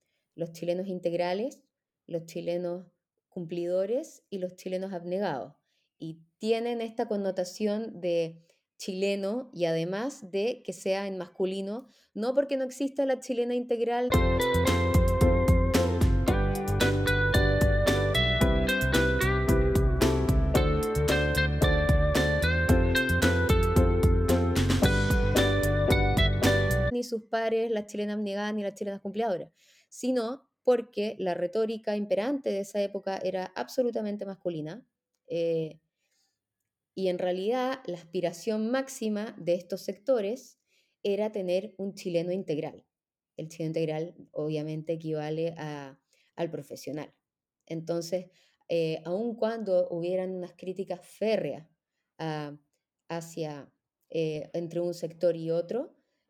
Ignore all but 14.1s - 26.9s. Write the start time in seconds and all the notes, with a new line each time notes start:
14.12 F2 C3 C4 F4 A4 C5, kick, closed hi-hat
14.40 B4, closed hi-hat
14.54 F2, closed hi-hat
14.65 F2 C4 F4 A4 C5, snare, closed hi-hat
14.94 F2, kick, closed hi-hat
15.08 closed hi-hat
15.21 F2 C4 F4 A4 C5, kick, closed hi-hat
15.48 F2, kick, closed hi-hat
15.74 F2 C4 F4 A4 C5, snare, closed hi-hat
16.01 F#1, kick, snare, closed hi-hat
16.28 G1 G2 D3 D4 G4 B4 F#5, kick, closed hi-hat
16.55 closed hi-hat
16.68 G1, closed hi-hat
16.81 G1 D4 F#4 G4 B4, snare, closed hi-hat
17.07 G1 B4, closed hi-hat
17.34 G1 D4 F#4 G4 B4 D5, kick, closed hi-hat
17.61 G1, kick, closed hi-hat
17.87 G1 D4 F#4 G4 A4 D5, snare, closed hi-hat
17.94 B4
18.15 B1 E5, closed hi-hat
18.41 C2 G2 C4 E4 G4 B4, kick, closed hi-hat
18.68 C5, closed hi-hat
18.81 C2, closed hi-hat
18.93 C2 C4 E4 G4 B4, snare, closed hi-hat
19.21 C2 G4, closed hi-hat
19.47 C2 C4 E4 G4 B4, kick, closed hi-hat
19.75 C2, kick, closed hi-hat
19.90 F#4
20.00 C2 C4 E4 G4 A4, snare, closed hi-hat
20.29 C#2, kick, closed hi-hat
20.54 D2 A2 D4 F#4 A4 C5, kick, closed hi-hat
20.83 closed hi-hat
20.95 D2, closed hi-hat
21.08 D2 D4 F#4 A4 C5 D5, snare, closed hi-hat
21.35 D2 C5, closed hi-hat
21.61 D2 D4 F#4 A4 C5 D5, kick, closed hi-hat
21.89 D2, kick, closed hi-hat
22.15 D2 D4 F#4 A4 C5 D5, snare, closed hi-hat
22.42 E2 C5, closed hi-hat
22.68 F2 C3 C4 F4 A4 C5, kick, closed hi-hat
22.95 C5, closed hi-hat
23.09 F2, closed hi-hat
23.22 F2 C4 F4 A4 B4 C5, snare, closed hi-hat
23.49 F2 A4, kick, closed hi-hat
23.63 closed hi-hat
23.76 F2 C4 F4 A4 C5, kick, closed hi-hat
24.03 F2, kick, closed hi-hat
24.28 F2 C4 F4 A4 C5, snare, closed hi-hat
24.56 F#1, snare, closed hi-hat
24.70 snare
24.82 G1 G2 D3 D4 F#4 G4 B4, kick, closed hi-hat, crash
25.10 kick, closed hi-hat
25.23 G1
25.35 G1 D4 F#4 G4 B4 D5, snare, closed hi-hat
25.63 G1, closed hi-hat
25.88 G1 D4 F#4 G4 B4, kick, closed hi-hat
25.92 F#5
26.17 G1 E5, kick, closed hi-hat
26.42 G1 D4 F#4 G4 B4, snare, closed hi-hat
26.47 D5
26.70 B1, closed hi-hat